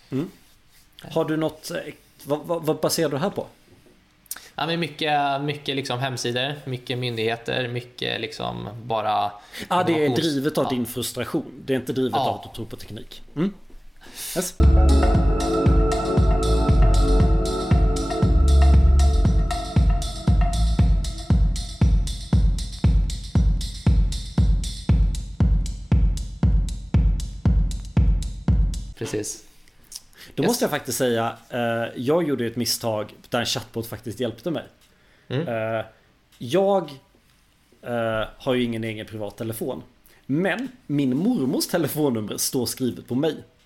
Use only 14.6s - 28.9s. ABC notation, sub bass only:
X:1
M:4/4
L:1/16
Q:"Swing 16ths" 1/4=117
K:F#m
V:1 name="Sub bass" clef=bass
C,,3 F,,, z8 z2 A,,,2 | F,,,3 F,,, z8 C,,4- | C,,3 F,,, z8 z2 A,,,2 | z16 |
z16 | z16 | z16 |]